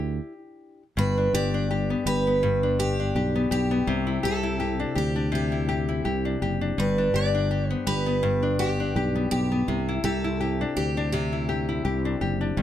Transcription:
0.00 0.18 D2 medium
0.00 0.82 D4 medium
0.00 0.32 E4 medium
0.00 0.21 G4 medium
0.00 0.82 G4 medium
0.97 1.27 G1 loud
0.97 2.42 G2 medium
0.97 1.34 B4 medium
1.18 1.54 D4 medium
1.33 1.93 G1 medium
1.33 1.70 G4 medium
1.33 2.03 D5 medium
1.54 2.63 D4 medium
1.71 2.06 G4 medium
1.90 2.26 B3 medium
2.05 3.11 G1 medium
2.05 2.79 G4 medium
2.05 2.79 B4 loud
2.27 3.34 B3 medium
2.43 3.96 G2 medium
2.63 2.99 D4 medium
2.79 3.15 G4 medium
2.79 3.48 G4 medium
3.00 4.06 D4 medium
3.15 3.45 B1 medium
3.15 3.51 G4 medium
3.35 3.70 B3 medium
3.51 3.81 B1 medium
3.51 4.23 G4 medium
3.51 4.25 G4 medium
3.71 3.96 B3 medium
3.87 4.17 C2 loud
3.87 5.31 C3 medium
4.07 4.42 E4 medium
4.23 4.83 C2 medium
4.23 4.59 G4 medium
4.23 4.93 A4 medium
4.43 5.51 E4 medium
4.60 4.95 G4 medium
4.80 5.15 D4 medium
4.95 6.01 D2 medium
4.95 5.68 G4 medium
4.95 5.34 G4 medium
5.16 6.25 D4 medium
5.32 6.85 C3 medium
5.32 6.39 G4 medium
5.52 5.87 E4 medium
5.69 6.04 G4 medium
5.89 6.86 E4 medium
6.05 6.35 C2 medium
6.05 6.42 G4 medium
6.25 6.61 D4 medium
6.42 6.71 F#1 medium
6.42 7.14 G4 medium
6.61 6.98 D4 medium
6.78 7.08 G1 loud
6.78 8.22 G2 medium
6.78 7.15 B4 medium
6.98 7.34 D4 medium
7.14 7.73 G1 loud
7.14 7.50 G4 medium
7.14 7.71 D5 loud
7.35 8.42 D4 medium
7.51 7.86 G4 medium
7.71 8.05 B3 medium
7.71 7.87 C5 loud
7.87 8.91 G1 medium
7.87 8.59 G4 medium
7.87 8.59 B4 loud
8.06 9.14 B3 medium
8.23 9.76 G2 medium
8.43 8.79 D4 medium
8.59 9.30 G4 medium
8.59 8.96 G4 medium
8.80 9.88 D4 medium
8.95 9.25 B1 medium
8.95 9.31 G4 medium
9.15 9.50 B3 medium
9.31 9.61 B1 medium
9.31 10.00 G4 medium
9.31 10.04 G4 medium
9.52 9.76 B3 medium
9.68 9.98 C2 loud
9.68 11.12 C3 medium
9.89 10.23 E4 medium
10.04 10.63 C2 loud
10.04 10.40 G4 medium
10.04 10.76 A4 medium
10.24 11.31 E4 medium
10.40 10.76 G4 medium
10.61 10.97 D4 medium
10.76 11.81 D2 medium
10.76 11.11 G4 medium
10.76 11.48 G4 medium
10.97 12.05 D4 medium
11.12 12.62 C3 medium
11.12 12.17 G4 medium
11.33 11.67 E4 soft
11.49 11.84 G4 medium
11.69 12.62 E4 medium
11.85 12.14 C2 medium
11.85 12.21 G4 medium
12.05 12.40 D4 medium
12.21 12.51 F#1 medium
12.21 12.62 G4 medium
12.41 12.62 D4 medium
12.57 12.62 G1 loud
12.57 12.62 G2 medium

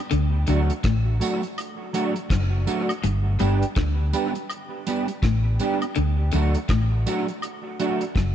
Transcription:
0.11 0.46 D2 loud
0.11 0.33 D3 medium
0.11 closed hi-hat medium
0.47 0.69 D2 medium
0.47 0.61 D3 medium
0.47 0.70 F#3 medium
0.47 0.71 A3 medium
0.47 0.71 D4 medium
0.47 0.71 F#4 medium
0.47 closed hi-hat medium
0.47 tambourine soft
0.70 closed hi-hat medium
0.84 1.19 A1 medium
0.84 1.07 A2 medium
0.84 kick loud
0.84 cross-stick loud
0.84 closed hi-hat medium
1.20 1.43 F#3 medium
1.20 1.43 A3 medium
1.20 1.42 D4 medium
1.20 1.42 F#4 medium
1.20 closed hi-hat medium
1.20 tambourine medium
1.43 muted clean electric guitar stroke soft
1.43 closed hi-hat soft
1.58 closed hi-hat medium
1.58 high woodblock medium
1.93 2.17 F#3 medium
1.93 2.16 A3 medium
1.93 2.15 D4 medium
1.93 2.15 F#4 loud
1.93 closed hi-hat medium
1.93 tambourine soft
2.16 muted clean electric guitar stroke soft
2.16 closed hi-hat medium
2.30 2.65 F#1 medium
2.30 2.53 F#2 medium
2.30 kick loud
2.30 cross-stick loud
2.30 closed hi-hat medium
2.66 2.90 F#3 medium
2.66 2.90 A3 medium
2.66 2.90 D4 medium
2.66 2.90 F#4 medium
2.66 closed hi-hat medium
2.66 tambourine medium
2.89 closed hi-hat medium
2.89 high woodblock medium
3.03 3.39 G1 loud
3.03 3.26 G2 loud
3.03 closed hi-hat medium
3.39 3.62 G1 loud
3.39 3.54 G2 medium
3.39 3.63 G3 medium
3.39 3.63 B3 medium
3.39 3.63 D4 medium
3.39 3.63 G4 medium
3.39 closed hi-hat medium
3.39 tambourine soft
3.62 closed hi-hat medium
3.76 4.12 D2 medium
3.76 3.99 D3 medium
3.76 kick loud
3.76 cross-stick loud
3.76 closed hi-hat medium
4.13 4.36 G3 medium
4.13 4.35 B3 medium
4.13 4.34 D4 medium
4.13 4.34 G4 medium
4.13 closed hi-hat medium
4.13 tambourine medium
4.35 muted clean electric guitar stroke soft
4.35 closed hi-hat soft
4.49 closed hi-hat medium
4.49 high woodblock medium
4.86 5.10 G3 medium
4.86 5.09 B3 medium
4.86 5.08 D4 medium
4.86 5.08 G4 medium
4.86 closed hi-hat medium
4.86 tambourine soft
5.08 muted clean electric guitar stroke soft
5.08 closed hi-hat medium
5.23 5.58 A1 medium
5.23 5.45 A2 medium
5.23 kick loud
5.23 cross-stick loud
5.23 closed hi-hat medium
5.59 5.83 G3 medium
5.59 5.83 B3 medium
5.59 5.83 D4 medium
5.59 5.83 G4 medium
5.59 closed hi-hat medium
5.59 tambourine medium
5.82 closed hi-hat medium
5.82 high woodblock medium
5.95 6.32 D2 loud
5.95 6.18 D3 medium
5.95 closed hi-hat medium
6.32 6.55 D2 medium
6.32 6.46 D3 medium
6.32 6.56 F#3 medium
6.32 6.57 A3 medium
6.32 6.57 D4 medium
6.32 6.57 F#4 medium
6.32 closed hi-hat medium
6.32 tambourine soft
6.55 closed hi-hat medium
6.69 7.04 A1 medium
6.69 6.92 A2 medium
6.69 kick loud
6.69 cross-stick loud
6.69 closed hi-hat medium
6.69 high woodblock medium
7.06 7.29 F#3 medium
7.06 7.28 A3 medium
7.06 7.28 D4 medium
7.06 7.28 F#4 medium
7.06 closed hi-hat medium
7.06 tambourine medium
7.28 muted clean electric guitar stroke soft
7.28 closed hi-hat soft
7.42 closed hi-hat medium
7.42 high woodblock medium
7.79 8.02 F#3 medium
7.79 8.02 A3 medium
7.79 8.03 D4 medium
7.79 8.03 F#4 medium
7.79 closed hi-hat medium
7.79 tambourine soft
8.01 closed hi-hat soft
8.16 8.35 F#1 medium
8.16 8.35 F#2 medium
8.16 kick loud
8.16 cross-stick loud
8.16 closed hi-hat medium

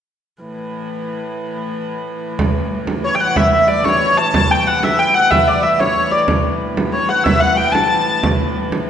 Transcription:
0.42 2.40 A2 medium
0.42 2.40 E3 medium
2.39 6.29 A2 medium
2.39 6.29 E3 medium
2.39 frame drum medium
2.71 frame drum soft
2.87 frame drum medium
3.05 3.16 C#5 medium
3.15 3.20 G5 medium
3.20 3.37 F#5 medium
3.36 3.52 E5 medium
3.36 frame drum medium
3.52 3.68 E5 medium
3.68 3.85 D5 medium
3.68 frame drum soft
3.84 4.18 C#5 medium
3.84 frame drum medium
4.18 4.34 A5 medium
4.34 4.51 A5 loud
4.34 frame drum medium
4.51 4.67 G5 medium
4.67 4.84 F#5 medium
4.67 frame drum soft
4.83 4.99 E5 medium
4.83 frame drum medium
4.99 5.15 G5 medium
5.14 5.31 F#5 medium
5.31 5.48 E5 medium
5.31 frame drum medium
5.48 5.63 D5 medium
5.63 5.80 E5 medium
5.79 6.12 C#5 medium
5.79 frame drum medium
5.97 frame drum soft
6.12 6.19 D5 medium
6.12 frame drum soft
6.28 8.90 A2 medium
6.28 8.90 E3 medium
6.28 frame drum medium
6.61 frame drum soft
6.77 frame drum medium
6.93 7.09 C#5 medium
7.09 7.26 F#5 medium
7.24 7.40 E5 medium
7.24 frame drum medium
7.40 7.58 F#5 medium
7.57 7.73 G5 medium
7.57 frame drum soft
7.72 8.22 A5 medium
7.72 frame drum medium
8.23 frame drum medium
8.56 frame drum soft
8.72 frame drum medium

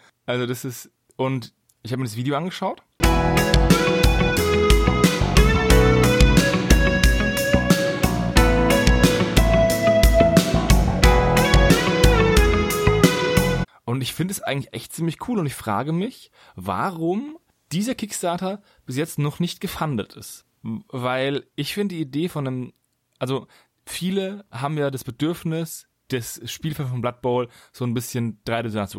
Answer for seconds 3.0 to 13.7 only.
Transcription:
3.03 3.41 E1 medium
3.03 4.00 E3 medium
3.03 3.17 B3 medium
3.03 5.66 E4 medium
3.03 5.66 F#4 medium
3.03 5.67 B4 medium
3.03 5.67 G#5 medium
3.03 kick medium
3.03 closed hi-hat medium
3.37 3.50 G#3 medium
3.37 3.47 C#5 medium
3.37 closed hi-hat medium
3.54 3.66 F#1 medium
3.54 muted clean electric guitar stroke soft
3.54 kick medium
3.70 4.34 B4 medium
3.70 snare loud
3.70 closed hi-hat medium
3.87 4.00 F#3 medium
4.03 4.29 E1 medium
4.03 muted clean electric guitar stroke soft
4.03 kick medium
4.03 closed hi-hat medium
4.21 4.34 F#3 medium
4.37 4.62 E2 loud
4.37 5.04 G#4 medium
4.37 closed hi-hat medium
4.54 4.67 G#3 medium
4.70 muted clean electric guitar stroke soft
4.70 kick medium
4.70 closed hi-hat medium
4.87 5.00 B1 medium
4.87 5.00 B3 medium
5.04 5.14 B4 medium
5.04 snare loud
5.04 closed hi-hat medium
5.21 5.33 F#1 medium
5.37 5.49 C#2 medium
5.37 5.50 F#3 medium
5.37 6.04 A4 medium
5.37 kick medium
5.37 closed hi-hat medium
5.54 5.66 C2 medium
5.69 6.08 B1 medium
5.69 6.66 B2 medium
5.69 5.84 B3 medium
5.69 8.33 C#4 medium
5.69 8.33 D#4 medium
5.69 8.33 F#4 medium
5.69 8.34 B4 medium
5.69 kick medium
5.69 closed hi-hat medium
6.04 6.17 G#3 medium
6.04 6.39 B4 medium
6.04 closed hi-hat medium
6.20 6.33 C#2 medium
6.20 muted clean electric guitar stroke soft
6.20 kick medium
6.37 6.47 C#5 medium
6.37 snare loud
6.37 closed hi-hat medium
6.54 6.67 F#3 medium
6.70 6.95 D#2 medium
6.70 8.00 C#5 medium
6.70 muted clean electric guitar stroke soft
6.70 kick medium
6.70 closed hi-hat medium
6.87 7.00 F#3 medium
7.04 7.29 B2 medium
7.04 kick medium
7.04 closed hi-hat medium
7.20 7.34 G#3 medium
7.37 muted clean electric guitar stroke soft
7.37 closed hi-hat medium
7.53 7.66 B1 medium
7.53 7.67 B3 medium
7.70 snare loud
7.70 closed hi-hat medium
8.03 8.29 A#1 medium
8.03 8.17 F#3 medium
8.03 closed hi-hat medium
8.36 8.74 A1 medium
8.36 9.33 A2 medium
8.36 8.50 A3 medium
8.36 10.99 B3 medium
8.36 10.99 E4 medium
8.36 11.00 A4 medium
8.36 11.00 B4 medium
8.36 kick loud
8.36 closed hi-hat medium
8.70 8.84 G#3 medium
8.70 9.04 C#5 medium
8.70 closed hi-hat medium
8.87 9.00 B1 medium
8.87 muted clean electric guitar stroke soft
8.87 kick medium
9.04 9.13 B4 medium
9.04 snare loud
9.04 closed hi-hat medium
9.20 9.34 F#3 medium
9.37 9.62 A1 medium
9.37 10.67 E5 medium
9.37 muted clean electric guitar stroke soft
9.37 kick medium
9.37 closed hi-hat medium
9.54 9.67 F#3 medium
9.70 9.95 A2 medium
9.70 closed hi-hat medium
9.87 10.00 G#3 medium
10.03 muted clean electric guitar stroke soft
10.03 kick medium
10.03 closed hi-hat medium
10.20 10.33 E2 medium
10.20 10.34 A3 medium
10.37 snare loud
10.37 closed hi-hat medium
10.54 10.66 A1 medium
10.70 10.83 F#1 medium
10.70 10.84 F#3 medium
10.70 kick medium
10.70 closed hi-hat medium
10.87 10.99 F1 medium
11.03 11.41 E1 medium
11.03 12.00 E3 medium
11.03 11.17 B3 medium
11.03 13.65 E4 medium
11.03 13.65 F#4 medium
11.03 13.65 G#4 medium
11.03 13.65 B4 medium
11.03 kick loud
11.03 closed hi-hat medium
11.37 11.50 G#3 medium
11.37 11.71 C#5 medium
11.37 closed hi-hat medium
11.54 11.66 F#1 medium
11.54 muted clean electric guitar stroke soft
11.54 kick medium
11.70 12.18 B4 medium
11.70 snare loud
11.70 closed hi-hat medium
11.87 12.00 F#3 medium
12.04 12.29 G#1 medium
12.04 muted clean electric guitar stroke soft
12.04 kick medium
12.04 closed hi-hat medium
12.18 12.34 F#3 medium
12.18 12.33 A4 medium
12.37 12.62 E2 medium
12.37 13.00 G#4 medium
12.37 kick medium
12.37 closed hi-hat medium
12.54 12.67 G#3 medium
12.70 muted clean electric guitar stroke soft
12.70 closed hi-hat medium
12.87 12.99 G#1 medium
12.87 13.00 B3 medium
13.04 13.51 B4 medium
13.04 snare loud
13.04 closed hi-hat medium
13.37 13.62 F1 medium
13.37 13.50 F#3 medium
13.37 closed hi-hat medium

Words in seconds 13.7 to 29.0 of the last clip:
und ich finde es eigentlich echt ziemlich cool und ich frage mich, warum dieser Kickstarter bis jetzt noch nicht gefundet ist. Weil ich finde die Idee von einem, also viele haben ja das Bedürfnis, das Spielfeld von Blood Bowl so ein bisschen dreidimensional zu